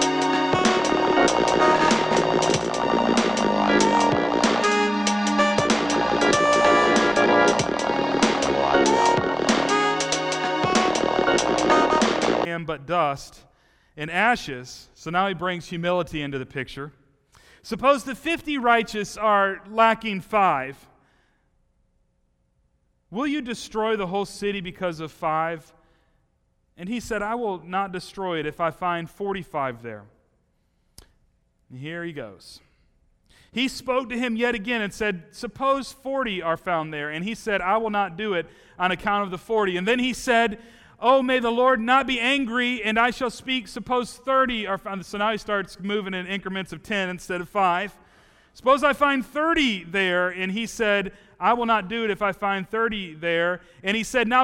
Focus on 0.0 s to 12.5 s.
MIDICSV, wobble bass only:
0, 0, Header, 1, 2, 480
1, 0, Start_track
1, 0, Key_signature, -6, "minor"
1, 0, Tempo, 631579
1, 12, Time_signature, 4, 2, 24, 8
1, 9464, End_track
2, 0, Start_track
2, 0, Title_t, "Wobble bass"
2, 0, Program_c, 0, 39
2, 403, Note_on_c, 0, 27, 96
2, 859, Note_off_c, 0, 27, 0
2, 884, Note_on_c, 0, 34, 97
2, 1199, Note_off_c, 0, 34, 0
2, 1214, Note_on_c, 0, 27, 88
2, 1580, Note_off_c, 0, 27, 0
2, 1602, Note_on_c, 0, 34, 101
2, 1918, Note_off_c, 0, 34, 0
2, 1933, Note_on_c, 0, 34, 98
2, 2158, Note_off_c, 0, 34, 0
2, 2173, Note_on_c, 0, 34, 96
2, 2539, Note_off_c, 0, 34, 0
2, 2562, Note_on_c, 0, 32, 98
2, 2638, Note_off_c, 0, 32, 0
2, 2652, Note_on_c, 0, 32, 96
2, 3118, Note_off_c, 0, 32, 0
2, 3131, Note_on_c, 0, 34, 87
2, 3498, Note_off_c, 0, 34, 0
2, 4242, Note_on_c, 0, 34, 95
2, 4698, Note_off_c, 0, 34, 0
2, 4722, Note_on_c, 0, 32, 102
2, 4798, Note_off_c, 0, 32, 0
2, 4813, Note_on_c, 0, 34, 101
2, 5038, Note_off_c, 0, 34, 0
2, 5053, Note_on_c, 0, 34, 91
2, 5419, Note_off_c, 0, 34, 0
2, 5443, Note_on_c, 0, 34, 99
2, 5758, Note_off_c, 0, 34, 0
2, 5771, Note_on_c, 0, 27, 100
2, 5998, Note_off_c, 0, 27, 0
2, 6011, Note_on_c, 0, 27, 96
2, 6378, Note_off_c, 0, 27, 0
2, 6403, Note_on_c, 0, 37, 97
2, 6478, Note_off_c, 0, 37, 0
2, 6492, Note_on_c, 0, 37, 101
2, 6958, Note_off_c, 0, 37, 0
2, 6972, Note_on_c, 0, 27, 93
2, 7339, Note_off_c, 0, 27, 0
2, 8082, Note_on_c, 0, 27, 97
2, 8538, Note_off_c, 0, 27, 0
2, 8564, Note_on_c, 0, 34, 99
2, 8878, Note_off_c, 0, 34, 0
2, 8893, Note_on_c, 0, 27, 84
2, 9260, Note_off_c, 0, 27, 0
2, 9285, Note_on_c, 0, 34, 100
2, 9464, Note_off_c, 0, 34, 0
2, 9464, End_track
0, 0, End_of_file